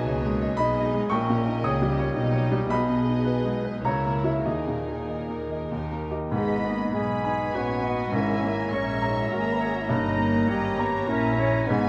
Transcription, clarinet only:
6.33 6.59 D#4 medium
6.57 6.68 E4 soft
6.66 6.78 D#4 soft
6.76 6.87 C#4 soft
6.86 6.95 D#4 medium
6.94 7.56 G#4 medium
7.55 8.13 F#4 medium
8.15 8.75 E4 medium
8.73 9.11 C#4 medium
9.09 9.23 D#4 soft
9.21 9.34 E4 medium
9.32 9.42 F#4 medium
9.40 9.48 G#4 soft
9.46 9.55 A#4 medium
9.53 9.60 B4 medium
9.59 9.67 A#4 medium
9.66 9.76 G#4 medium
9.75 9.83 F#4 soft
9.82 9.90 E4 soft
9.91 10.51 D#4 medium
10.50 11.09 G4 medium
11.08 11.68 E4 medium
11.67 11.88 D#4 medium

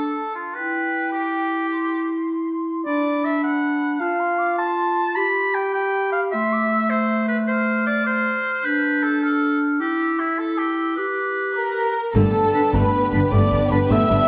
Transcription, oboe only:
0.00 0.34 A4 medium
0.35 0.56 F4 medium
0.55 1.11 B4 medium
1.12 2.07 G4 medium
2.86 3.26 D5 medium
3.24 3.43 E5 medium
3.43 4.01 F#5 medium
4.00 4.57 F5 medium
4.58 5.17 A5 medium
5.15 5.56 B5 loud
5.54 5.73 G5 medium
5.74 6.11 G5 medium
6.12 6.21 F5 medium
6.31 6.91 E5 medium
6.90 7.27 C5 medium
7.28 7.37 B4 medium
7.47 7.85 C5 medium
7.86 8.05 D5 medium
8.06 8.66 C5 medium
8.64 9.05 B4 medium
9.03 9.22 A4 medium
9.23 9.60 A4 medium
9.80 10.21 G4 medium
10.19 10.40 E4 medium
10.39 10.59 A4 medium
10.58 10.95 G4 medium
10.96 11.93 B4 medium
12.54 12.61 B5 soft
13.12 13.19 B5 medium
13.71 13.78 B5 medium

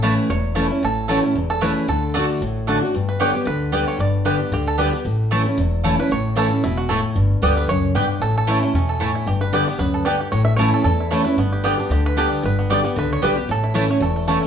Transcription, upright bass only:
0.00 0.13 A1 medium
0.30 0.66 E1 medium
0.82 1.19 A1 medium
1.35 1.72 E1 medium
1.88 2.24 D2 medium
2.41 2.77 A1 medium
2.94 3.30 G1 medium
3.47 3.83 D2 medium
3.99 4.35 G1 medium
4.52 4.88 D2 loud
5.05 5.41 A1 medium
5.58 5.94 E1 loud
6.10 6.46 A1 medium
6.63 6.99 E1 loud
7.16 7.34 G1 medium
7.42 7.65 D2 medium
7.68 7.91 C#2 medium
7.95 8.17 B1 medium
8.20 8.57 A1 medium
8.74 9.10 E2 loud
9.26 9.63 G1 medium
9.79 10.15 D2 medium
10.32 10.68 A1 medium
10.84 11.21 E2 loud
11.37 11.74 G1 medium
11.90 12.26 D2 loud
12.44 12.80 G1 medium
12.97 13.19 C#2 medium
13.22 13.45 B1 medium
13.48 13.85 A1 medium
14.01 14.37 E1 loud

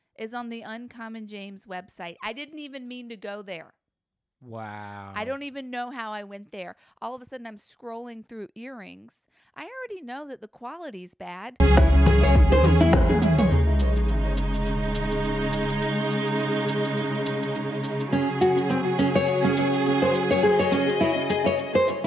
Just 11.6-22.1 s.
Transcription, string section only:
11.60 13.46 F#3 medium
11.60 13.46 C#4 medium
11.60 13.46 G#4 loud
13.50 22.06 C#3 medium
13.50 18.08 G#3 medium
13.50 18.08 D#4 medium
18.12 22.06 F#3 medium
18.12 22.06 G#4 medium
20.43 22.06 D#5 medium

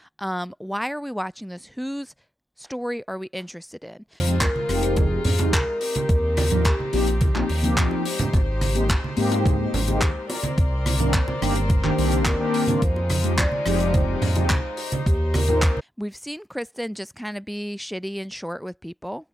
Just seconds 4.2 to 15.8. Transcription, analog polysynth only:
4.26 4.35 F3 medium
4.26 4.35 G#3 medium
4.26 4.35 C4 medium
4.26 4.35 D#4 medium
4.26 4.36 G4 medium
4.68 5.07 F3 medium
4.68 5.08 G#3 medium
4.68 5.08 C4 medium
4.68 5.08 D#4 medium
4.68 5.08 G4 loud
5.10 5.19 F3 medium
5.10 5.19 G#3 medium
5.10 5.20 C4 medium
5.10 5.20 D#4 medium
5.10 5.20 G4 medium
5.39 5.52 F3 medium
5.39 5.52 G#3 medium
5.39 5.53 C4 medium
5.39 5.53 D#4 medium
5.39 5.53 G4 medium
6.51 6.64 F3 medium
6.51 6.65 A#3 medium
6.51 6.65 C4 medium
6.51 6.65 D#4 medium
6.51 6.65 A#4 loud
6.92 7.07 F3 medium
6.92 7.07 A#3 medium
6.92 7.07 C4 medium
6.92 7.07 D#4 medium
6.92 7.07 G4 loud
7.35 7.43 F3 loud
7.35 7.44 A#3 medium
7.35 7.44 C4 medium
7.35 7.44 D#4 medium
7.35 7.44 G4 loud
7.62 8.03 F3 medium
7.62 8.03 A#3 medium
7.62 8.04 C4 medium
7.62 8.04 D#4 medium
7.62 8.04 G4 medium
8.75 8.84 G#3 medium
8.75 8.84 A#3 medium
8.75 8.84 C4 medium
8.75 8.84 D#4 medium
8.75 8.84 G4 loud
9.17 9.56 G#3 medium
9.17 9.56 A#3 medium
9.17 9.56 C4 medium
9.17 9.56 D#4 medium
9.17 9.56 G4 loud
9.59 9.68 G#3 medium
9.59 9.68 A#3 medium
9.59 9.68 C4 medium
9.59 9.68 D#4 medium
9.59 9.68 G4 medium
9.87 10.01 G#3 medium
9.87 10.01 A#3 medium
9.87 10.01 C4 medium
9.87 10.01 D#4 medium
9.87 10.01 G4 medium
10.99 11.13 D#3 medium
10.99 11.13 A#3 medium
10.99 11.13 C4 medium
10.99 11.13 D4 medium
10.99 11.13 A#4 medium
11.41 11.55 D#3 medium
11.41 11.55 A#3 medium
11.41 11.56 C4 medium
11.41 11.56 D4 medium
11.41 11.56 G4 loud
11.83 11.92 D#3 medium
11.83 11.92 A#3 medium
11.83 11.92 C4 medium
11.83 11.93 D4 medium
11.83 11.93 G4 loud
11.98 12.37 D#3 medium
11.98 12.37 A#3 medium
11.98 12.37 C4 medium
11.98 12.37 D4 medium
11.98 12.37 G4 medium
12.39 12.64 D#3 loud
12.39 12.65 A#3 medium
12.39 12.65 C4 medium
12.39 12.65 D4 medium
12.39 12.65 G4 loud
12.68 12.80 D#3 medium
12.68 12.80 A#3 medium
12.68 12.80 C4 medium
12.68 12.81 D4 medium
12.68 12.81 F4 medium
13.24 13.32 F3 medium
13.24 13.33 G#3 medium
13.24 13.33 C4 medium
13.24 13.33 D#4 medium
13.24 13.33 G4 loud
13.66 14.05 F3 loud
13.66 14.05 G#3 medium
13.66 14.05 C4 medium
13.66 14.05 D#4 medium
13.66 14.05 G4 loud
14.08 14.17 F3 medium
14.08 14.17 G#3 medium
14.08 14.17 C4 medium
14.08 14.17 D#4 medium
14.08 14.17 G4 medium
14.36 14.50 F3 medium
14.36 14.50 G#3 medium
14.36 14.50 C4 medium
14.36 14.50 D#4 medium
14.36 14.50 G4 medium
15.48 15.62 F3 medium
15.48 15.62 A#3 medium
15.48 15.62 C4 medium
15.48 15.62 D#4 medium
15.48 15.62 A#4 medium

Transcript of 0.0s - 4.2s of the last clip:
Um, why are we watching this? Whose story are we interested in?